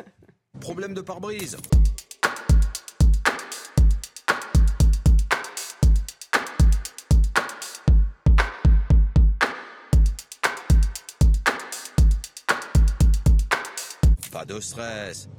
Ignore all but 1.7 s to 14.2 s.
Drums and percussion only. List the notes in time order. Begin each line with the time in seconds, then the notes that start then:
1.73 kick, closed hi-hat
1.85 closed hi-hat
1.98 closed hi-hat
2.11 closed hi-hat
2.24 clap, closed hi-hat
2.36 closed hi-hat
2.49 kick, closed hi-hat
2.62 closed hi-hat
2.75 closed hi-hat
2.88 closed hi-hat
3.00 kick, closed hi-hat
3.14 closed hi-hat
3.26 clap, closed hi-hat
3.39 closed hi-hat
3.52 open hi-hat
3.65 closed hi-hat
3.78 kick, closed hi-hat
3.91 closed hi-hat
4.04 closed hi-hat
4.16 closed hi-hat
4.29 clap, closed hi-hat
4.42 closed hi-hat
4.55 kick, closed hi-hat
4.68 closed hi-hat
4.80 kick, closed hi-hat
4.93 closed hi-hat
5.06 kick, closed hi-hat
5.19 closed hi-hat
5.32 clap, closed hi-hat
5.44 closed hi-hat
5.57 open hi-hat
5.70 closed hi-hat
5.83 kick, closed hi-hat
5.96 closed hi-hat
6.08 closed hi-hat
6.21 closed hi-hat
6.34 clap, closed hi-hat
6.47 closed hi-hat
6.60 kick, closed hi-hat
6.72 closed hi-hat
6.85 closed hi-hat
6.98 closed hi-hat
7.11 kick, closed hi-hat
7.24 closed hi-hat
7.36 clap, closed hi-hat
7.49 closed hi-hat
7.62 open hi-hat
7.75 closed hi-hat
7.88 kick
8.26 kick
8.39 clap
8.65 kick
8.90 kick
9.16 kick
9.42 clap
9.93 kick, closed hi-hat
10.06 closed hi-hat
10.19 closed hi-hat
10.32 closed hi-hat
10.44 clap, closed hi-hat
10.57 closed hi-hat
10.70 kick, closed hi-hat
10.83 closed hi-hat
10.95 closed hi-hat
11.09 closed hi-hat
11.21 kick, closed hi-hat
11.34 closed hi-hat
11.47 clap, closed hi-hat
11.60 closed hi-hat
11.72 open hi-hat
11.85 closed hi-hat
11.98 kick, closed hi-hat
12.11 closed hi-hat
12.24 closed hi-hat
12.37 closed hi-hat
12.49 clap, closed hi-hat
12.62 closed hi-hat
12.75 kick, closed hi-hat
12.88 closed hi-hat
13.00 kick, closed hi-hat
13.14 closed hi-hat
13.26 kick, closed hi-hat
13.39 closed hi-hat
13.52 clap, closed hi-hat
13.65 closed hi-hat
13.77 open hi-hat
13.91 closed hi-hat
14.03 kick, closed hi-hat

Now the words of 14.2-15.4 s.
Pas de stress.